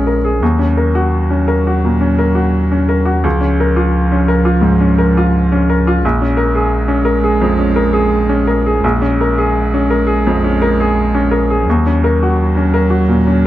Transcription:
0.00 0.43 A#1 medium
0.00 0.44 F2 soft
0.00 0.37 G#3 medium
0.00 0.44 C#4 soft
0.00 0.24 G#4 soft
0.00 0.07 A#4 soft
0.07 0.35 A#4 soft
0.24 0.42 G#4 soft
0.41 3.26 D#2 medium
0.41 1.80 D#2 medium
0.41 3.21 F#3 medium
0.59 0.87 C#4 soft
0.77 1.06 A#4 soft
0.95 1.52 F#4 soft
1.30 1.59 C#4 soft
1.48 1.76 A#4 soft
1.67 1.95 F#4 soft
1.84 2.12 A#2 soft
2.01 2.29 C#4 soft
2.19 2.47 A#4 soft
2.35 2.92 F#4 soft
2.72 3.00 C#4 soft
2.89 3.17 A#4 soft
3.05 3.24 F#4 soft
3.24 4.60 C#2 medium
3.24 6.04 C#2 medium
3.24 5.99 F3 medium
3.41 3.69 C#4 soft
3.60 3.88 A#4 soft
3.76 4.33 F4 soft
4.12 4.40 C#4 soft
4.28 4.57 A#4 medium
4.45 4.74 F4 soft
4.61 4.91 G#2 soft
4.80 5.09 C#4 soft
4.98 5.27 A#4 medium
5.17 5.73 F4 medium
5.52 5.79 C#4 soft
5.69 5.97 A#4 soft
5.87 6.04 F4 soft
6.02 8.81 A#1 medium
6.02 7.39 A#1 medium
6.02 8.78 G#3 medium
6.22 6.49 C#4 soft
6.37 6.65 A#4 medium
6.55 7.10 G#4 soft
6.88 7.17 C#4 medium
7.05 7.34 A#4 medium
7.24 7.52 G#4 medium
7.41 7.70 F2 soft
7.59 7.87 C#4 soft
7.76 8.05 A#4 medium
7.93 8.50 G#4 medium
8.29 8.58 C#4 medium
8.47 8.76 A#4 medium
8.66 8.94 G#4 medium
8.81 11.67 A#1 medium
8.81 10.21 A#1 medium
8.81 11.61 G#3 medium
9.02 9.30 C#4 medium
9.21 9.48 A#4 soft
9.38 9.94 G#4 medium
9.74 10.01 C#4 medium
9.90 10.18 A#4 medium
10.07 10.35 G#4 medium
10.27 10.54 F2 medium
10.44 10.71 C#4 soft
10.62 10.89 A#4 medium
10.80 11.35 G#4 medium
11.15 11.42 C#4 medium
11.31 11.59 A#4 medium
11.50 11.67 G#4 soft
11.64 13.47 D#2 medium
11.64 13.47 F#3 medium
11.70 13.06 D#2 medium
11.87 12.14 C#4 soft
12.04 12.31 A#4 medium
12.23 12.77 F#4 medium
12.57 12.84 C#4 soft
12.74 13.01 A#4 medium
12.90 13.19 F#4 soft
13.08 13.37 A#2 soft
13.27 13.47 C#4 soft

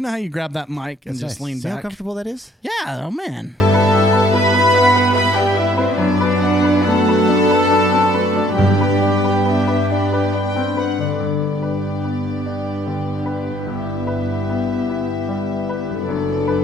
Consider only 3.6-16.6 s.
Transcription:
3.60 4.71 G2 medium
3.60 5.94 G2 medium
3.60 6.02 G2 medium
3.60 5.94 B3 medium
3.60 4.33 E4 medium
3.60 3.95 G4 medium
3.60 4.34 A4 loud
3.60 4.15 B4 medium
3.60 5.97 E5 medium
3.60 4.55 G5 medium
3.60 4.32 A5 medium
3.60 4.75 B5 medium
3.74 5.77 E4 soft
3.74 4.06 B4 medium
3.94 4.26 G4 medium
3.94 5.57 G4 medium
4.12 4.45 B4 medium
4.12 5.36 B4 medium
4.34 4.66 E4 medium
4.34 4.75 G4 medium
4.34 5.14 B4 loud
4.34 5.16 E5 medium
4.34 5.13 B5 medium
4.54 4.86 B4 medium
4.54 4.94 G5 medium
4.75 5.07 E5 medium
4.75 5.16 F#5 medium
4.75 7.27 B5 medium
4.95 5.28 B4 soft
4.95 6.02 G5 medium
5.14 5.98 E4 medium
5.14 5.36 B4 loud
5.14 5.48 E5 soft
5.14 6.02 E5 medium
5.14 5.35 B5 medium
5.35 5.57 G4 medium
5.35 6.62 B4 medium
5.35 5.56 D5 soft
5.35 5.56 G5 medium
5.56 5.77 E4 medium
5.56 6.02 G4 medium
5.56 5.77 E5 medium
5.56 5.90 E5 medium
5.77 5.98 C4 medium
5.77 6.02 E4 soft
5.77 5.98 B4 medium
5.77 5.98 C5 medium
5.97 8.53 F#2 medium
5.97 8.61 F#2 medium
5.97 6.83 B3 medium
5.97 6.85 D4 medium
5.97 6.84 D4 medium
5.97 6.40 D5 medium
5.97 6.85 D5 medium
6.20 8.13 B3 soft
6.20 6.55 B4 medium
6.41 6.84 D4 medium
6.41 6.77 D4 medium
6.41 6.82 F#5 medium
6.63 7.69 B4 medium
6.63 6.98 B4 soft
6.84 7.28 A3 medium
6.84 7.20 B3 medium
6.84 7.91 D4 medium
6.84 7.68 F#4 medium
6.84 8.57 A4 loud
6.84 7.68 F#5 medium
6.84 8.57 A5 medium
7.07 7.41 B4 soft
7.07 7.47 D5 medium
7.28 7.71 B3 medium
7.28 7.62 D4 medium
7.28 9.88 B5 medium
7.49 7.84 B4 soft
7.49 9.66 D5 medium
7.70 8.13 D4 medium
7.70 8.05 D4 soft
7.70 8.55 F#4 medium
7.70 9.22 B4 medium
7.70 8.56 D5 medium
7.91 8.13 C4 soft
7.91 9.00 D4 soft
8.14 8.57 A3 medium
8.14 8.78 B3 soft
8.14 8.49 B4 soft
8.35 8.61 F#3 soft
8.35 8.58 D4 soft
8.57 10.95 G2 medium
8.57 11.00 G2 medium
8.57 11.16 G2 medium
8.57 9.87 G2 medium
8.57 11.00 B3 medium
8.57 11.00 D4 medium
8.57 10.30 G4 medium
8.57 9.35 D5 medium
8.57 10.30 G5 medium
8.79 10.74 B3 soft
8.79 9.15 B4 soft
9.01 9.44 D4 soft
9.01 9.37 D4 soft
9.23 10.32 B4 soft
9.23 9.59 B4 soft
9.45 9.81 B3 soft
9.45 10.53 D4 medium
9.45 9.86 E5 medium
9.67 10.03 B4 soft
9.67 10.09 D5 soft
9.89 10.26 D4 medium
9.89 10.34 D5 medium
9.89 13.79 B5 soft
10.11 10.47 B4 soft
10.11 13.70 D5 soft
10.33 10.69 D4 soft
10.33 11.13 B4 soft
10.33 10.77 G5 medium
10.54 10.78 C4 soft
10.54 11.08 D4 soft
10.75 11.04 B3 soft
10.75 11.11 B4 soft
10.75 11.21 F#5 medium
10.98 13.48 G2 soft
10.98 11.23 D3 soft
10.98 11.20 D4 soft
11.05 14.95 B3 soft
11.10 13.66 D4 soft
11.14 13.62 B4 soft
11.18 16.03 G1 soft
11.18 16.03 G2 soft
11.18 13.63 G2 soft
11.18 16.02 B3 soft
11.18 16.03 B3 soft
11.18 13.63 D4 soft
11.18 16.02 G4 soft
11.18 13.63 D5 soft
11.62 12.29 B4 soft
12.04 12.70 B3 soft
12.46 13.11 D4 soft
12.87 13.51 D3 soft
13.26 13.67 B4 soft
13.49 16.01 G2 soft
13.58 16.05 E4 soft
13.63 16.02 G2 soft
13.63 16.01 B4 soft
13.67 16.03 E4 soft
13.67 16.07 E5 soft
14.07 14.72 B4 soft
14.50 15.13 B3 soft
14.89 15.52 E4 soft
15.29 15.91 G3 soft
15.69 16.08 B4 soft
15.89 16.64 F#2 soft
15.93 16.64 A3 soft
15.98 16.64 D4 soft
16.02 16.64 B4 soft
16.06 16.64 F#1 medium
16.06 16.64 F#2 medium
16.06 16.64 F#2 soft
16.06 16.64 B3 medium
16.06 16.64 D4 medium
16.06 16.64 A4 soft
16.06 16.64 D5 medium
16.48 16.64 B4 soft

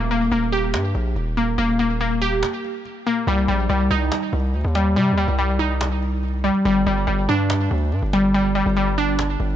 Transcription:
0.00 0.30 D#1 loud
0.10 0.31 A#3 medium
0.10 cajon slap soft
0.17 cajon slap soft
0.24 cajon slap soft
0.31 0.75 D#1 loud
0.31 1.36 A#3 medium
0.31 cajon slap medium
0.52 1.79 G4 medium
0.52 cajon slap soft
0.74 0.94 G2 loud
0.74 cajon slap loud
0.95 1.15 A#1 loud
0.95 cajon slap soft
1.16 1.57 D#1 loud
1.16 cajon slap soft
1.37 1.57 A#3 medium
1.37 cajon slap soft
1.58 2.43 D#1 loud
1.58 1.78 A#3 medium
1.58 cajon slap soft
1.79 1.99 A#3 medium
1.79 cajon slap soft
2.00 3.05 A#3 medium
2.00 cajon slap soft
2.22 3.27 G4 medium
2.43 cajon slap loud
2.64 cajon slap soft
2.85 cajon slap soft
3.06 3.27 A#3 medium
3.06 cajon slap soft
3.27 3.47 C2 loud
3.27 3.47 G3 medium
3.27 cajon slap soft
3.48 3.69 A#1 loud
3.48 3.68 G3 medium
3.48 cajon slap soft
3.69 3.90 C2 loud
3.69 4.74 G3 medium
3.69 cajon slap medium
3.91 4.11 C2 loud
3.91 5.17 D#4 medium
4.12 cajon slap loud
4.17 cajon slap soft
4.22 cajon slap soft
4.28 cajon slap soft
4.33 4.55 C2 loud
4.33 cajon slap soft
4.40 cajon slap soft
4.47 cajon slap soft
4.54 4.64 D2 loud
4.54 cajon slap soft
4.61 4.98 D#2 loud
4.61 cajon slap soft
4.68 cajon slap soft
4.75 4.95 G3 medium
4.75 cajon slap medium
4.96 5.14 C3 loud
4.96 5.16 G3 loud
4.96 cajon slap soft
5.12 5.27 D#2 loud
5.18 5.37 G3 medium
5.18 cajon slap soft
5.28 6.51 C2 loud
5.38 6.43 G3 medium
5.38 cajon slap soft
5.59 6.65 D#4 medium
5.59 cajon slap soft
5.81 cajon slap loud
6.02 cajon slap soft
6.23 cajon slap soft
6.28 cajon slap soft
6.34 cajon slap soft
6.39 cajon slap soft
6.44 6.64 G3 medium
6.44 cajon slap soft
6.55 cajon slap soft
6.65 6.86 G1 loud
6.65 6.85 G3 loud
6.65 cajon slap soft
6.86 7.07 G1 loud
6.86 7.06 G3 medium
6.86 cajon slap soft
7.07 7.28 G1 loud
7.07 8.12 G3 medium
7.07 cajon slap medium
7.29 7.69 G2 loud
7.29 8.55 D4 medium
7.50 cajon slap loud
7.55 cajon slap soft
7.60 cajon slap soft
7.66 cajon slap soft
7.71 7.94 D2 loud
7.71 cajon slap soft
7.78 cajon slap soft
7.85 cajon slap soft
7.92 8.02 G2 loud
7.92 cajon slap soft
7.99 8.63 G1 loud
7.99 cajon slap soft
8.06 cajon slap soft
8.13 8.33 G3 medium
8.13 cajon slap medium
8.34 8.54 G3 loud
8.34 cajon slap soft
8.55 8.75 G3 medium
8.55 cajon slap soft
8.63 9.37 G1 loud
8.63 cajon slap soft
8.70 cajon slap soft
8.76 9.55 G3 medium
8.76 cajon slap medium
8.98 9.55 D4 medium
9.19 cajon slap loud
9.40 9.55 G1 loud
9.40 cajon slap soft
9.50 cajon slap soft

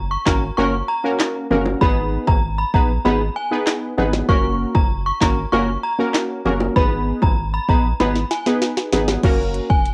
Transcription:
0.00 0.17 F#1 medium
0.11 0.21 C#6 medium
0.26 0.51 G#1 medium
0.26 0.44 A#3 medium
0.26 0.44 C#4 medium
0.26 0.44 F#4 medium
0.26 0.44 A#4 medium
0.26 0.36 A#5 medium
0.26 kick medium
0.26 snare loud
0.26 clap medium
0.57 0.82 F#1 loud
0.57 0.75 A#3 medium
0.57 0.75 C#4 medium
0.57 0.75 F#4 medium
0.57 0.75 A#4 loud
0.57 0.67 C#6 medium
0.57 high bongo medium
0.88 0.98 A#5 medium
1.04 1.47 A#3 medium
1.04 1.47 C#4 medium
1.04 1.47 F#4 medium
1.04 1.47 A#4 medium
1.20 snare loud
1.20 clap medium
1.50 1.75 F#1 medium
1.50 1.79 A#3 medium
1.50 1.79 C#4 medium
1.50 1.79 F#4 medium
1.50 1.79 A#4 medium
1.50 low bongo medium
1.66 high bongo medium
1.81 2.17 G#1 loud
1.81 2.38 B3 medium
1.81 2.38 D#4 medium
1.81 2.38 G#4 medium
1.81 2.38 B4 loud
1.81 1.91 B5 loud
1.81 kick medium
1.81 high bongo medium
2.27 2.64 G#1 medium
2.27 2.38 A#5 medium
2.27 kick loud
2.27 high bongo medium
2.58 2.68 B5 medium
2.74 2.98 A#1 medium
2.74 2.91 B3 medium
2.74 2.91 D#4 medium
2.74 2.91 G#4 medium
2.74 2.91 B4 medium
2.74 2.84 A#5 medium
2.74 kick medium
3.05 3.29 G#1 loud
3.05 3.22 B3 medium
3.05 3.22 D#4 medium
3.05 3.22 G#4 medium
3.05 3.22 B4 loud
3.05 3.15 B5 medium
3.05 high bongo medium
3.36 3.46 G#5 medium
3.51 3.94 B3 medium
3.51 3.94 D#4 medium
3.51 3.94 G#4 medium
3.51 3.94 B4 medium
3.67 snare loud
3.67 clap medium
3.98 4.22 G#1 medium
3.98 4.26 B3 medium
3.98 4.26 D#4 medium
3.98 4.26 G#4 medium
3.98 4.27 B4 medium
3.98 low bongo medium
4.13 snare medium
4.13 high bongo medium
4.29 4.65 F#1 loud
4.29 4.86 A#3 medium
4.29 4.86 C#4 medium
4.29 4.86 F#4 medium
4.29 4.86 A#4 loud
4.29 4.39 C#6 loud
4.29 kick loud
4.29 high bongo medium
4.75 5.11 F#1 medium
4.75 4.85 A#5 medium
4.75 kick loud
4.75 high bongo medium
5.06 5.16 C#6 medium
5.21 5.46 G#1 medium
5.21 5.39 A#3 medium
5.21 5.39 C#4 medium
5.21 5.39 F#4 medium
5.21 5.39 A#4 medium
5.21 5.32 A#5 medium
5.21 kick medium
5.21 snare loud
5.21 clap medium
5.52 5.77 F#1 loud
5.52 5.70 A#3 loud
5.52 5.70 C#4 medium
5.52 5.70 F#4 medium
5.52 5.70 A#4 loud
5.52 5.62 C#6 medium
5.52 high bongo medium
5.83 5.93 A#5 medium
5.99 6.42 A#3 medium
5.99 6.42 C#4 medium
5.99 6.42 F#4 medium
5.99 6.42 A#4 medium
6.14 snare loud
6.14 clap medium
6.45 6.69 F#1 medium
6.45 6.74 A#3 medium
6.45 6.74 C#4 medium
6.45 6.74 F#4 medium
6.45 6.74 A#4 medium
6.45 low bongo medium
6.60 high bongo medium
6.76 7.12 G#1 loud
6.76 7.33 B3 medium
6.76 7.33 D#4 medium
6.76 7.33 G#4 medium
6.76 7.33 B4 loud
6.76 6.86 B5 loud
6.76 kick loud
6.76 high bongo medium
7.22 7.59 G#1 medium
7.22 7.33 A#5 medium
7.22 kick loud
7.22 high bongo medium
7.54 7.64 B5 medium
7.69 7.93 A#1 medium
7.69 7.86 B3 medium
7.69 7.86 D#4 medium
7.69 7.86 G#4 medium
7.69 7.86 B4 medium
7.69 7.79 A#5 medium
7.69 kick medium
8.00 8.24 G#1 loud
8.00 8.17 B3 loud
8.00 8.17 D#4 medium
8.00 8.17 G#4 medium
8.00 8.17 B4 loud
8.00 8.10 B5 medium
8.00 snare medium
8.00 high bongo medium
8.15 snare medium
8.31 8.41 G#5 medium
8.31 snare medium
8.46 8.89 B3 medium
8.46 8.89 D#4 medium
8.46 8.89 G#4 medium
8.46 8.89 B4 medium
8.46 snare medium
8.62 snare medium
8.77 snare medium
8.93 9.17 G#1 medium
8.93 9.21 B3 medium
8.93 9.21 D#4 medium
8.93 9.21 G#4 medium
8.93 9.21 B4 medium
8.93 snare loud
8.93 low bongo medium
9.08 snare medium
9.08 high bongo medium
9.23 9.60 F#1 loud
9.23 9.81 A#3 medium
9.23 9.81 C#4 medium
9.23 9.81 F#4 medium
9.23 9.81 A#4 loud
9.23 kick loud
9.23 closed hi-hat medium
9.23 crash loud
9.23 high bongo medium
9.54 closed hi-hat medium
9.70 9.93 F1 loud
9.70 9.90 G#5 medium
9.70 kick loud
9.85 closed hi-hat medium

